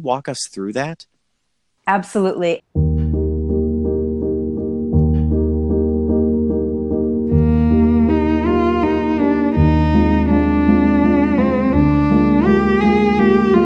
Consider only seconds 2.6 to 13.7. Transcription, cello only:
7.32 A#3
8.09 D#4
8.46 F4
8.83 D#4
9.19 D4
9.56 D#4
10.30 D4
11.38 C4
11.73 D4
12.46 G4
12.81 G#4
13.19 G4
13.54 F4

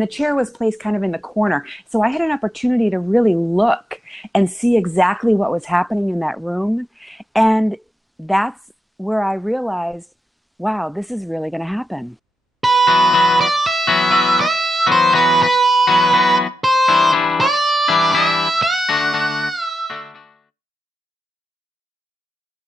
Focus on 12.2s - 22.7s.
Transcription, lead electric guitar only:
12.64 B4
13.41 D5
13.66 E5
14.41 E5
14.92 C5
15.15 B4
15.43 B4
16.64 C5
17.41 D5
18.12 D#5
18.29 E5
18.63 F#5
19.62 E5

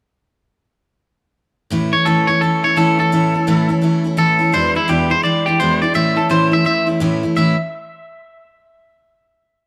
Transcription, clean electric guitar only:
1.93 C#5
2.05 A4
2.27 C#5
2.41 A4
2.64 C#5
2.77 A4
3.00 A4
4.18 A4
4.54 C5
4.76 E4
4.89 G4
5.11 C5
5.24 D5
5.46 G4
5.60 C5
5.82 D5
5.95 E5
6.17 A4
6.31 C5
6.53 E5
6.66 E5
7.37 E5

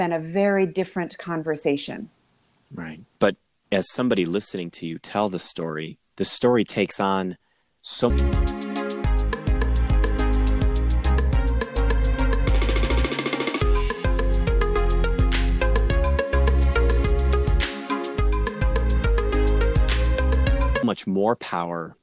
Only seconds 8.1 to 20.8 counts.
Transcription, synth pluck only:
13.61 G#4
14.04 C5
14.47 A#4
14.61 G#4
14.75 G#4
15.04 A#4
15.61 C5
15.90 C#5
16.19 C#5
16.33 C#5
16.76 A#4
17.05 G#4
17.33 G#4
18.19 G#4
18.62 C5
19.04 A#4
19.18 G#4
19.32 G#4
19.61 A#4
20.18 C5
20.47 C#5
20.75 C#5

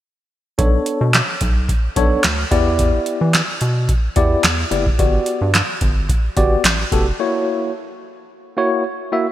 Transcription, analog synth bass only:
0.59 B1
1.01 B2
1.41 B1
1.97 B1
2.24 D2
2.51 E2
3.21 E3
3.61 B2
4.16 E2
4.44 E2
4.71 F#1
4.99 G1
5.41 G2
5.81 G1
6.37 G1
6.64 A1
6.92 F1

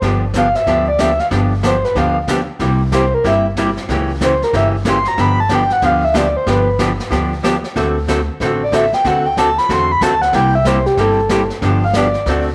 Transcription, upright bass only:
0.02 G1
0.67 D2
1.31 G1
1.95 D2
2.60 C2
3.24 G1
3.89 C#2
4.53 G1
5.18 G1
5.82 D2
6.47 G1
7.11 D2
7.76 D2
8.40 A1
9.05 D2
9.69 E2
10.01 D2
10.33 C2
10.97 G1
11.62 G1
12.26 D2

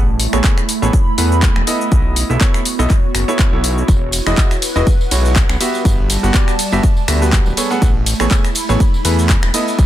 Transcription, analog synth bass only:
Already playing: A1
0.33 A1
0.82 A1
1.18 E2
1.56 E1
1.92 B1
2.30 B1
2.79 B1
3.15 F#1
3.53 B1
3.88 E1
4.26 E1
4.76 E1
5.11 B1
5.49 B1
5.85 G1
6.23 G1
6.72 G1
7.08 D2
7.46 D1
7.82 A1
8.20 A1
8.69 A1
9.05 E2
9.43 E1
9.79 B1

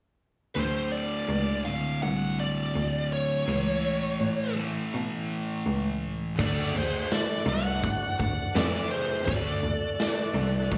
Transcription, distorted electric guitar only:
0.55 D2 A2 D3
1.65 D2 A2 D3
3.46 A2 E3 A3
4.55 A2 E3 A3
6.37 D2
6.74 D2
7.45 C3
7.82 D2
8.19 D2
8.54 F2
9.26 D2
9.62 D2
10.33 C3
10.71 D2

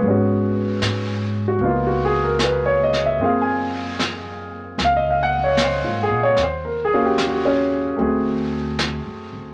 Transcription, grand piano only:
Already playing: B4
0.00 G#3
0.04 B3 C#4
0.10 F#4
1.48 F#4
1.61 A#3 B3 D#4
1.65 F4
1.87 F#4
2.05 G#4
2.24 A#4
2.44 B4
2.66 C#5
2.83 D#5
3.06 E5
3.21 A#3 C4 F4 G#4 F5
3.41 G#5
4.84 F5
4.96 D#5
5.10 F5
5.23 F#5
5.44 C#5
5.64 C5
5.84 F4
6.03 G#4
6.23 C#5
6.43 C5
6.65 A#4
6.85 G#4
6.93 A#3 C#4 F4 F#4
7.05 G4
7.28 F#4
7.45 C#4
7.96 A3 C4 F#4
8.01 G#4

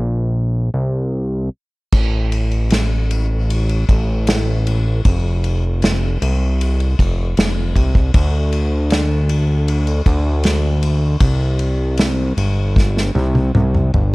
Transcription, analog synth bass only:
Already playing: A#1
0.74 C2
1.93 A1
3.89 A1
5.06 F1
6.22 C2
6.99 F1
7.38 F1
7.75 C2
8.14 D2
10.06 D2
11.21 C2
12.37 G1
13.15 C2
13.55 C2
13.94 G1

